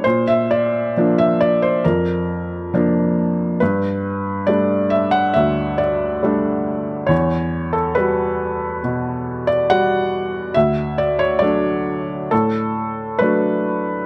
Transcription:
X:1
M:4/4
L:1/16
Q:1/4=68
K:D
V:1 name="Felt piano"
=c e d3 e d c _B4 z4 | B4 d2 e f e2 d6 | c3 A B6- B d f4 | e2 d c d4 A4 B4 |]
V:2 name="Felt piano" clef=bass
_B,,4 [=F,_B,D]4 =F,,4 [F,B,D]4 | G,,4 [G,A,D]4 D,,4 [G,A,D]4 | E,,4 [G,F]4 B,,4 [G,F]4 | D,,4 [F,A,D]4 A,,4 [F,A,D]4 |]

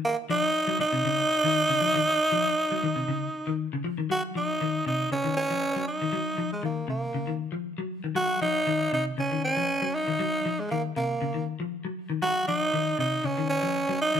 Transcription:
X:1
M:4/4
L:1/16
Q:1/4=118
K:Ebdor
V:1 name="Tenor saxophone"
B,2 E4 E8- E2- | E12 z4 | G2 E4 E2 D2 D4 E2- | E3 A, B,2 B,4 z6 |
G2 E4 E2 D2 D4 E2- | E3 A, B,2 B,4 z6 | G2 E4 E2 D2 D4 E2 |]
V:2 name="Clean electric guitar" clef=bass
z2 F,2 z G, z C, D,2 z E,2 D, F, E, | z2 F,2 z G, E, C, D,2 z E,2 D, F, E, | G,2 F,2 E,2 C,2 D, E,2 F,2 G,2 E, | G,2 F,2 E,2 C,2 D, E,2 F,2 G,2 E, |
G,2 F,2 E,2 C,2 D, E,2 F,2 G,2 E, | G,2 F,2 E,2 C,2 D, E,2 F,2 G,2 E, | G,2 F,2 E,2 C,2 D, E,2 F,2 G,2 E, |]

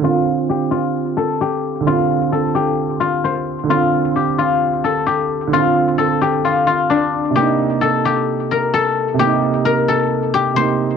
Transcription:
X:1
M:4/4
L:1/8
Q:1/4=131
K:Dphr
V:1 name="Guzheng"
F2 G F2 A G2 | F2 A G2 F c2 | F2 G F2 A G2 | F2 A G F F D2 |
G2 A G2 B A2 | G2 B A2 G c2 |]
V:2 name="Grand piano"
[D,CF]8 | [D,CF]8 | [D,CF]8 | [D,CF]8 |
[C,B,E]8 | [C,B,E]6 [C,B,E]2 |]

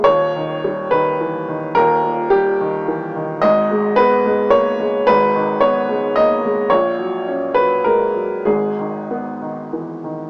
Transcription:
X:1
M:3/4
L:1/8
Q:1/4=108
K:G#m
V:1 name="Upright piano"
c3 B3 | A2 =G4 | d2 B2 c2 | B2 c2 d2 |
c3 B A2 | G4- G z |]
V:2 name="Upright piano" clef=bass
[D,,,D,,] D, =G, D, E, D, | [D,,,D,,] A,, =G, D, E, D, | [G,,,G,,] G, B, G, A, G, | [G,,,G,,] D, B, G, A, G, |
[A,,,A,,] F, C F, G, F, | [G,,,G,,] D, B, D, E, D, |]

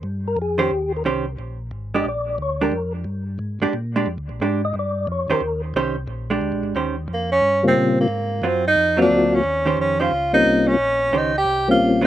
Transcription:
X:1
M:4/4
L:1/8
Q:"Swing" 1/4=179
K:Eb
V:1 name="Tonewheel organ"
z B A G2 B z2 | z3 e d2 _d B- | B z6 z | z3 e d2 _d B- |
B z6 z | z4 z [_D,G,B,CF]3 | z4 z [_G,B,CF_G]3 | z4 z [G,B,C_DF]3 |
z4 z [G,B,C_DF]3 |]
V:2 name="Hollow-body jazz guitar"
z3 [E,_DGc] z2 [E,DGc] z | z3 [A,DG] z3 [A,DG] | z4 z [A,DG] z [A,DG] | z2 [A,DG] z4 [E,_DGc] |
z2 [E,_DGc] z2 [A,=DG]3 | [E,_DGc] z6 z | z2 [_G,CF] z2 [G,CF]3 | z [E,_DGc]2 [E,DGc] z4 |
z2 [E,_DGc] z4 [_G,CF] |]
V:3 name="Tenor saxophone"
z8 | z8 | z8 | z8 |
z8 | z2 B, _D2 C2 B,- | B,2 C E2 D2 _D- | _D2 D F2 E2 D- |
_D2 E G2 F2 z |]
V:4 name="Tonewheel organ" clef=bass
G,,2 F,,2 E,,2 C,,2 | B,,,2 A,,,2 B,,,2 D,,2 | F,,2 G,,2 A,, A,, B,,2 | (3F,, D,, B,,, A,,2 G,,2 F,, F,, |
E,,2 C,,2 B,,,2 (3D,, B,,, A,,, | E,,2 F,,2 G,,2 B,,2 | A,,2 _G,,2 F,,2 D,,2 | E,,2 F,,2 _D,,2 C,,2 |
B,,,2 _D,,2 C,,2 B,,,2 |]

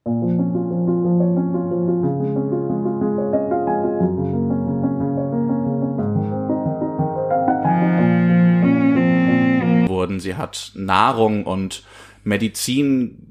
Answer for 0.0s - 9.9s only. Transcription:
X:1
M:6/8
L:1/16
Q:3/8=61
K:Bbm
V:1 name="Upright piano"
z12 | z8 e f a2 | z12 | z8 f g a2 |
z12 |]
V:2 name="Upright piano"
B,, F, D F F, F F, d D F F, F | D, A, D F A, F A, d D F A, F | G,, D, B, D D, D D, d B, D D, D | A,, E, C E E, E E, c C E E, E |
B,,2 F,2 B,,2 F,2 B,,2 F,2 |]
V:3 name="Cello"
z12 | z12 | z12 | z8 z2 F,2- |
F,4 D2 C4 B,2 |]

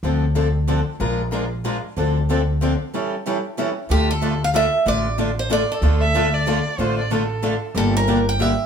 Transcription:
X:1
M:3/4
L:1/16
Q:"Swing" 1/4=187
K:Dm
V:1 name="Violin"
z12 | z12 | z12 | z12 |
z12 | z12 | z2 e4 d6 | c2 d2 A6- A z |
z12 |]
V:2 name="Steel-string acoustic guitar"
z12 | z12 | z12 | z12 |
G2 A4 f2 e4 | d4 z2 c2 d2 A2- | A6 z6 | z12 |
A2 B4 g2 e4 |]
V:3 name="Steel-string acoustic guitar"
[D,F,CDA]2 z2 [D,F,CDA]2 z2 [D,F,CDA]2 z2 | [F,_A,DFB]2 z2 [F,A,DFB]2 z2 [F,A,DFB]2 z2 | [D,F,CDA]2 z2 [D,F,CDA]2 z2 [D,F,CDA]2 z2 | [E,G,^CEA]2 z2 [E,G,CEA]2 z2 [E,G,CEA]2 z2 |
[D,A,DFA]2 z2 [D,A,DFA]2 z2 [D,A,DFA]2 z2 | [D,A,DFA]2 z2 [D,A,DFA]2 z2 [D,A,DFA]2 z2 | [D,A,DFA]2 z2 [D,A,DFA]2 z2 [D,A,DFA]2 z2 | [D,A,DFA]2 z2 [D,A,DFA]2 z2 [D,A,DFA]2 z2 |
[D,G,B,DG]2 z2 [D,G,B,DG]2 z2 [D,G,B,DG]2 z2 |]
V:4 name="Steel-string acoustic guitar"
[D,F,CDA]2 z2 [D,F,CDA]2 z2 [D,F,CDA]2 z2 | [F,_A,DFB]2 z2 [F,A,DFB]2 z2 [F,A,DFB]2 z2 | [D,F,CDA]2 z2 [D,F,CDA]2 z2 [D,F,CDA]2 z2 | [E,G,^CEA]2 z2 [E,G,CEA]2 z2 [E,G,CEA]2 z2 |
[D,A,DFA]2 z2 [D,A,DFA]2 z2 [D,A,DFA]2 z2 | [D,A,DFA]2 z2 [D,A,DFA]2 z2 [D,A,DFA]2 z2 | [D,A,DFA]2 z2 [D,A,DFA]2 z2 [D,A,DFA]2 z2 | [D,A,DFA]2 z2 [D,A,DFA]2 z2 [D,A,DFA]2 z2 |
[D,G,B,DG]2 z2 [D,G,B,DG]2 z2 [D,G,B,DG]2 z2 |]
V:5 name="Upright bass" clef=bass
D,,12 | B,,,12 | D,,12 | z12 |
D,,12 | A,,,12 | D,,12 | A,,,12 |
G,,,12 |]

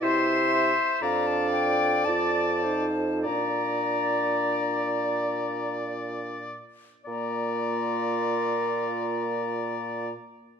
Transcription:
X:1
M:3/4
L:1/16
Q:1/4=50
K:Bb
V:1 name="Flute"
c'4 b a g2 a4 | b8 z4 | b12 |]
V:2 name="Clarinet"
=e4 f4 d2 c2 | d8- d2 z2 | F12 |]
V:3 name="Oboe"
c2 c2 d6 z2 | d8- d2 z2 | d12 |]
V:4 name="French horn"
=E2 z2 D4 F2 _E2 | D8- D2 z2 | B,12 |]
V:5 name="Bassoon" clef=bass
C,2 z2 F,,4 F,,4 | B,,8- B,,2 z2 | B,,12 |]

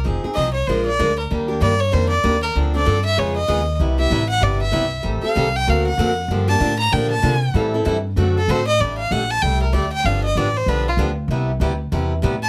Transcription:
X:1
M:4/4
L:1/8
Q:"Swing" 1/4=192
K:Gm
V:1 name="Violin"
z2 e ^c =c d2 B | z2 d ^c =c d2 B | z d2 =e ^c ^d3 | z =e2 ^f d e3 |
z f2 g ^e ^f3 | z a2 b g a3 | z4 z A c e | d f ^f a g B d g |
f e d c =B F z2 | z6 z a |]
V:2 name="Steel-string acoustic guitar"
[F,CE_A] [CEA] [F,CEA] z [F,_A,DFB] z [F,A,DFB] z | [E,G,B,DG] [B,DG] [E,G,B,DG] z [E,G,B,DG] z [E,G,B,DG] z | [D,F,CDA] [CDA] [D,F,CDA] z [^C,^G,=B,^E^G] z [C,G,B,EG] z | [C,G,=B,=EG] [B,EG] [C,G,B,EG] z [C,G,B,EG] z [C,G,B,EG] z |
[E,G,CGA] [CGA] [E,G,CGA] z [D,^A,C^F^A] z [D,A,CFA] z | [D,F,B,DG] [B,DG] [D,F,B,DG] z [D,F,B,DG] z [D,F,B,DG] z | [=E,G,C=EA] [CEA] [E,G,CEA] z [D,A,C^FA] z [D,A,CFA] z | [G,A,DG] z [G,A,DG] z [G,A,DG] z [G,A,DG] z |
[D,F,=B,DG] z [D,F,B,DG] z [D,F,B,DG] z [D,F,B,DG] z | [C,G,=B,=EG] z [C,G,B,EG] z [C,G,B,EG] z [C,G,B,EG] z |]
V:3 name="Upright bass" clef=bass
F,,, z C,,2 B,,,2 D,,2 | E,,2 G,,2 F,,2 E,,2 | D,,2 G,,2 ^E,,2 ^D,,2 | C,,2 A,,,2 G,,,2 C,,2 |
A,,, z C,,2 D,,2 ^E,,2 | G,,2 A,,2 B,,2 C,2 | A,,2 G,,2 ^F,,2 A,,2 | A,,,2 B,,,2 C,,2 D,,2 |
G,,,2 A,,,2 =B,,,2 D,,2 | C,,2 D,,2 =E,,2 A,,2 |]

